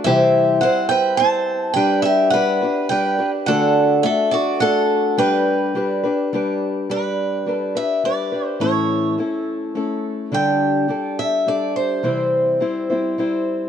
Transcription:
steel-string acoustic guitar
0.04 C3 E3 G3 C4 E4 G4 C5 E5
0.61 G3 C4 E4 C5 F#5
0.89 B4 G5
1.17 G3 C4 E4 C5 A5
1.22 C5
1.74 G3 D4 G4 B4 G5
2.02 G4 E5
2.30 G3 D4 B4 F#5
2.35 G4 B4
2.62 D4 G4 B4
2.89 G3 D4 G4 B4 G5
3.19 D4 G4 B4
3.46 D3 A3 D4 F#4 A4 F#5
4.03 A3 D4 F#4 A4 E5
4.31 D4 F#4 A4 D5
4.60 A3 D4 F#4 A4 F#5
5.17 G3 D4 G4 B4 G5
5.75 G3 D4 G4 B4
6.03 D4 G4 B4
6.33 G3 D4 G4 B4
6.90 G3 D4 G4 B4
7.46 G3 D4 G4 B4
7.54 A4
7.75 D4 G4 B4 E5
8.04 G3 D4 G4 B4 D5
8.32 D4 G4 B4
8.46 C5
8.60 A2 E3 A3 C#4 E4 A4 C#5
9.18 A3 C#4 E4 A4
9.75 A3 C#4 E4 A4
10.32 D3 G3 D4 G4 A4 G5
10.88 G3 D4 G4 A4
11.19 E5
11.46 G3 D4 G4 A4 D5
11.76 C5
12.03 C3 E3 G3 C4 E4 C5
12.60 G3 C4 E4 C5
12.90 G3 C4 E4 C5
13.18 G3 C4 E4 C5

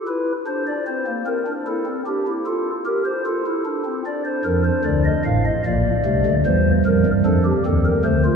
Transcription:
pipe organ
0.07 E4 B4
0.47 D4 C5
0.67 D5
0.87 C4 C5
1.07 A#3
1.26 C4 A#4
1.47 D4
1.67 E4 A4
1.86 C4
2.07 D4 G4
2.27 E4
2.46 F4 A4
2.86 G4 A#4
3.06 C5
3.26 F4 A4
3.46 E4
3.66 D4
3.85 C4
4.06 D4 D5
4.25 C5
4.45 F2 F3 A#4
4.65 C5
4.84 D2 D3 D5
5.05 D#5
5.25 A1 A2 F5
5.45 D#5
5.66 A#1 A#2 A#3 D5
6.05 C2 C3 A3
6.26 D2 D3
6.46 E2 E3 G3 C5
6.86 F2 F3 A#4
7.06 G2 G3
7.25 F2 F3 D4 A4
7.45 G4
7.66 D#2 D#3 C4 A4
7.86 A#4
8.05 D2 D3 A3 C5
8.25 F4

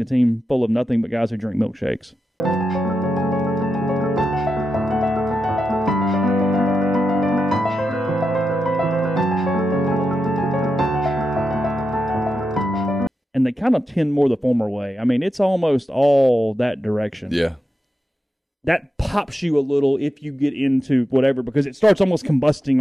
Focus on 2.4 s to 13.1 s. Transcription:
upright piano
Already playing: A2 E3 C4 B4 C5 E5 B5
2.44 F#2 A5
2.61 G#5
2.75 C#5
2.85 A3
2.90 A4
3.03 C#3 C#5
3.17 G#5
3.22 A3
3.32 C#5
3.47 A4
3.61 A3 A5
3.75 G#5
3.81 C#3
3.89 C#5
4.00 A3 A4
4.17 D2 A5
4.33 F#5
4.47 E5
4.57 A3 A4
4.74 A2 E5
4.90 A3 F#5
5.03 E5
5.16 A4
5.31 A3 A5
5.44 F#5
5.49 A2
5.58 E5
5.69 A3 A4
5.87 G2 B5
6.01 F5
6.14 D5
6.23 B3
6.28 B4
6.41 D3 D5
6.54 F5
6.58 B3
6.67 D5
6.82 B4
6.94 B3 B5
7.09 F5
7.14 D3
7.23 D5
7.32 B3
7.38 B4
7.51 A2 B5
7.65 E5
7.78 C5
7.88 C4
7.93 B4
8.08 E3 C5
8.22 E5
8.28 C4
8.35 C5
8.50 B4
8.66 C4 B5
8.79 E3 E5
8.93 C5
9.02 C4 B4
9.16 F#2 A5
9.31 G#5
9.46 C#5
9.54 A3
9.59 A4
9.72 C#3 C#5
9.88 A3 G#5
10.00 C#5
10.11 A4
10.25 A3 A5
10.38 G#5
10.43 C#3
10.53 C#5
10.62 A3 A4
10.79 D2 A5
10.94 F#5
11.06 E5
11.17 A3 A4
11.36 A2 E5
11.51 A3 F#5
11.64 E5
11.78 A4
11.93 A3 A5
12.09 F#5
12.14 A2
12.26 E5
12.35 A3
12.41 A4
12.56 G2 B5
12.73 F5
12.88 D5
13.00 B3

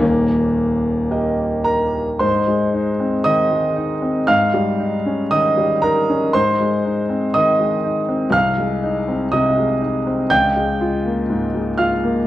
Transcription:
grand piano
0.00 D#1 D#2 A#3
1.11 G4 A#4 D#5
1.64 A#4 A#5
2.19 G#2 C5 C6
2.47 G#3
2.74 D#4
3.00 C4
3.24 D#3 D#5 D#6
3.51 G#3
3.77 D#4
4.02 C4
4.27 G#2 F5 F6
4.54 G3
4.79 D#4
5.06 C#4
5.31 D#3 D#5 D#6
5.57 G3
5.82 D#4 A#4 A#5
6.09 C#4
6.33 G#2 C5 C6
6.60 G#3
6.85 D#4
7.09 C4
7.34 D#3 D#5 D#6
7.60 G#3
7.84 D#4
8.09 C4
8.30 C2 F5 F6
8.58 G#3
8.83 D#4
9.08 C4
9.32 C3 D#5 D#6
9.57 G#3
9.82 D#4
10.07 C4
10.30 C#2 G5 G6
10.57 G#3
10.81 F4
11.05 A#3
11.29 G#2
11.54 G#3
11.77 F4 F5 F6
12.03 A#3

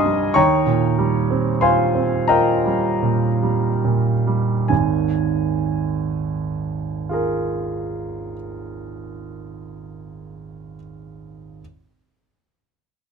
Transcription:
grand piano
Already playing: C2 G2 G3 C4 D#4 D#5 F5 G#5 A#5 C6 C#6 D#6 F6
0.06 G3
0.34 D#2 C#5 G5 A#5 C#6
0.66 A#2
0.99 G3
1.31 C4
1.61 F4 C5 F5 G#5 C6
1.95 C4
2.28 F4 A#4 D#5 G5 A#5
2.66 G3
3.03 A#2
3.43 G3
3.85 A#2
4.27 G3
4.68 G#1 D#2 G#5
7.09 F4 G#4
7.13 A#4

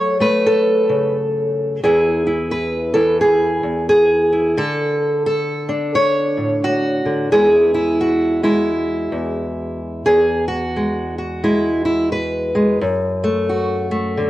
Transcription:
steel-string acoustic guitar
Already playing: F#3 A3 A4 C#5
0.20 A3 B4
0.46 A4
0.89 C#3
1.83 E2 E3 E4 G#4
2.27 E4
2.51 B4
2.94 E3 A4
3.21 G#4
3.63 E2
3.89 G#4
4.32 E4
4.57 D3 A4
5.26 A4
5.69 D4
5.95 C#5
6.37 A2
6.64 F#4
7.05 D3
7.32 E2 G#3 E4 G#4
7.74 E4
8.01 F#4
8.43 G#3 E4
9.12 E2
10.06 E2 G#4
10.48 F#4
10.76 G#3
11.18 F#4
11.44 G#3 E4
11.85 E4
12.12 B4
12.55 G#3
12.81 F#2
13.24 A3
13.49 F#4
13.91 A3
14.17 D3

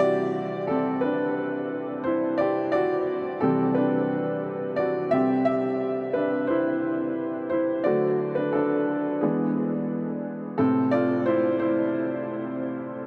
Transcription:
upright piano
Already playing: C3 E3 G3 G4 E5
0.00 F#4 D5
0.67 C4 A4
1.01 D4 B4
2.04 E4 C5
2.38 G4 D5
2.72 F#4 D5
3.41 C3 E3 G3 C4 A4
3.75 D4 B4
4.76 F#4 D5
5.11 C3 G3 C4 G4 E5
5.45 G4 E5
6.13 D4 B4
6.47 E4 C5
7.50 E4 C5
7.84 D3 F#3 A3 F#4 D5
8.35 D4 B4
8.53 D4 A4
9.21 E3 G#3 B3 D4 G#4
10.58 A2 C3 C4 A4
10.91 F4 D5
11.26 E4 C5
11.59 E4 C5

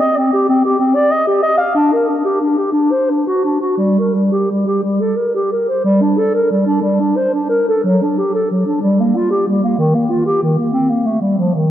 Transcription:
clarinet
0.01 D#5
0.17 C4
0.33 G4
0.49 C4
0.65 G4
0.79 C4
0.95 D5
1.11 D#5
1.27 G4
1.43 D#5
1.58 F5
1.75 D4
1.93 A#4
2.08 D4
2.25 G4
2.41 D4
2.58 G4
2.72 D4
2.91 C5
3.10 D4
3.27 F#4
3.44 D4
3.61 F#4
3.77 G3
3.99 A#4
4.14 G3
4.32 G4
4.50 G3
4.66 G4
4.83 G3
5.01 A4
5.16 A#4
5.35 G4
5.52 A#4
5.69 C5
5.84 G3
6.02 D4
6.18 A4
6.35 A#4
6.50 G3
6.66 D4
6.82 G3
7.00 D4
7.16 C5
7.33 D4
7.49 A#4
7.69 A4
7.84 F#3
8.03 D4
8.18 G4
8.35 A4
8.51 F#3
8.66 D4
8.81 G3
9.00 A#3
9.16 F4
9.31 G4
9.47 G3
9.63 A#3
9.78 D#3
9.95 A#3
10.10 F4
10.26 G4
10.43 D#3
10.58 A#3
10.73 C4
10.90 A#3
11.05 A3
11.21 G3
11.38 F3
11.54 D#3

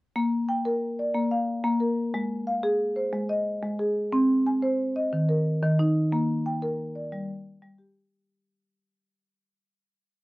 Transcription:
marimba
0.16 A#3
0.49 G5
0.65 A#4
0.99 D5
1.14 A#3
1.31 F5
1.64 A#3
1.80 A#4
2.14 G#3
2.47 F5
2.63 G#4
2.96 C5
3.13 G#3
3.29 D#5
3.63 G#3
3.79 G#4
4.12 C4
4.47 G#5
4.62 C5
4.96 D#5
5.13 D#3
5.29 A#4
5.63 D#3
5.79 D#4
6.12 A#3
6.46 G5
6.62 A#4
6.95 D5
7.12 G3
7.62 G3
7.78 G4

